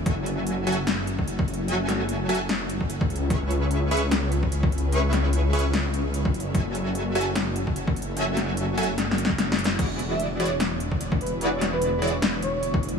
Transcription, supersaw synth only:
X:1
M:4/4
L:1/8
Q:"Swing 16ths" 1/4=148
K:F#m
V:1 name="Supersaw synth"
[F,FAeg]3 [F,FAeg] z4 | [F,FAeg]3 [F,FAeg] z4 | [CGBec']3 [CGBec'] z4 | [CGBec']3 [CGBec'] z4 |
[F,FAeg]3 [F,FAeg] z4 | [F,FAeg]3 [F,FAeg] z4 | [E,EFGd]3 [E,EFGd] z4 | [E,EFGd]3 [E,EFGd] z4 |]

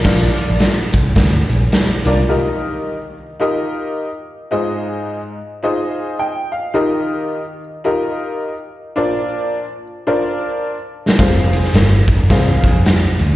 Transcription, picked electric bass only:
X:1
M:4/4
L:1/16
Q:"Swing" 1/4=108
K:Eb
V:1 name="Picked electric bass" clef=bass
B,,,2 z B,,, z2 C,,2 D,,2 B,,,2 z2 C,,2 | z16 | z16 | z16 |
z16 | F,,,4 G,,,2 F,,,2 C,,2 F,,4 D,,2 |]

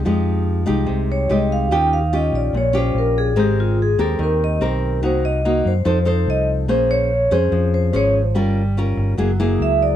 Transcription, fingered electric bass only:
X:1
M:4/4
L:1/8
Q:1/4=145
K:Fm
V:1 name="Fingered electric bass" clef=bass
F,,3 C,, C,,2 C,,2 | E,,3 B,,, B,,,2 B,,,2 | A,,,3 E,, E,,2 =B,,,2 | C,,3 _G,, F,,2 C,,2 |
B,,,3 F,, F,,2 A,,,2 | G,,,3 G,,, _G,,,2 D,,2 |]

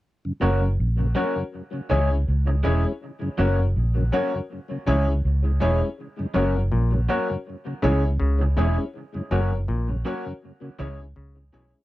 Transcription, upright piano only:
X:1
M:4/4
L:1/16
Q:"Swing 16ths" 1/4=81
K:F#mix
V:1 name="Upright piano"
z2 [CFAc] z3 [CFAc] z3 [CEGc] z3 [CEGc] [Gc] | z2 [CFAc] z3 [CFAc] z3 [CEGc] z3 [CEGc] [Gc] | z2 [CFAc] z3 [CFAc] z3 [CEGc] z3 [CEGc] [Gc] | z2 [CFAc] z3 [CFAc] z3 [CEGc] z3 [CEGc] [Gc] |]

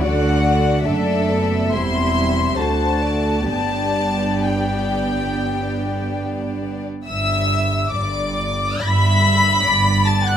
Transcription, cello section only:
X:1
M:4/4
L:1/16
Q:1/4=68
K:G
V:1 name="Cello section" clef=bass
D,4 F,,4 E,,4 D,,4 | G,,12- G,,3 z | G,,4 G,,4 G,,4 G,,4 |]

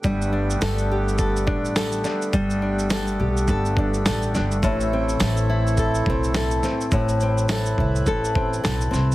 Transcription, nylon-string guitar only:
X:1
M:4/4
L:1/8
Q:"Swing 16ths" 1/4=105
K:G
V:1 name="Nylon-string guitar"
G, D A G A D A D | G, D A G A D A D | A,, C A E A C A C | A,, C A E A C A C |]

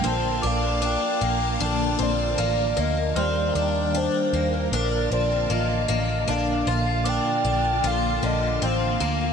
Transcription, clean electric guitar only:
X:1
M:4/4
L:1/8
Q:1/4=77
K:Bb
V:1 name="Clean electric guitar"
[B,,D,F,B,DA] [F,B,DA]3 [D,F,B,A]4 | [E,G,B,DG]4 [D,F,B,]4 | [B,,D,F,B,DA]3 [F,B,DA] [D,F,B,A]4 |]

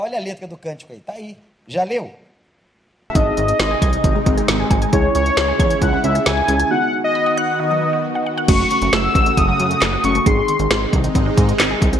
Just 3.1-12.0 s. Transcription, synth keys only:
X:1
M:4/4
L:1/8
Q:1/4=135
K:F#dor
V:1 name="Synth keys"
[^B,DG]8 | [CEG]6- [CEG] [CEG] | [B,DF]8 | [A,CF]6- [A,CF] [A,CF] |
[^B,DG]8 |]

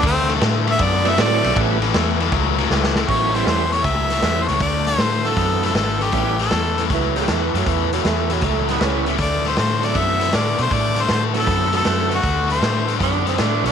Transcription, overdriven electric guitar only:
X:1
M:4/4
L:1/8
Q:"Swing" 1/4=157
K:D
V:1 name="Overdriven electric guitar" clef=bass
[D,A,] [D,A,] [D,A,] [D,A,] [D,B,] [D,B,] [D,A,] [D,A,] | [A,,E,] [A,,E,] [A,,E,] [A,,E,] [A,,F,] [A,,F,] [A,,E,] [A,,E,] | [A,,E,] [A,,E,] [A,,E,] [A,,E,] [A,,F,] [A,,F,] [A,,E,] [A,,E,] | [D,A,] [D,A,] [D,A,] [D,A,] [D,B,] [D,B,] [D,A,] [D,A,] |
[A,,E,] [A,,E,] [A,,E,] [A,,E,] [A,,F,] [A,,F,] [A,,E,] [A,,E,] | [A,,E,] [A,,E,] [A,,E,] [A,,E,] [A,,F,] [A,,F,] [A,,E,] [A,,E,] | [D,A,] [D,A,] [D,A,] [D,A,] [D,B,] [D,B,] [D,A,] [D,A,] | [D,A,] [D,A,] [D,A,] [D,A,] [D,B,] [D,B,] [D,A,] [D,A,] |
[D,A,] [D,A,] [D,A,] [D,A,] [D,B,] [D,B,] [D,A,] [D,A,] |]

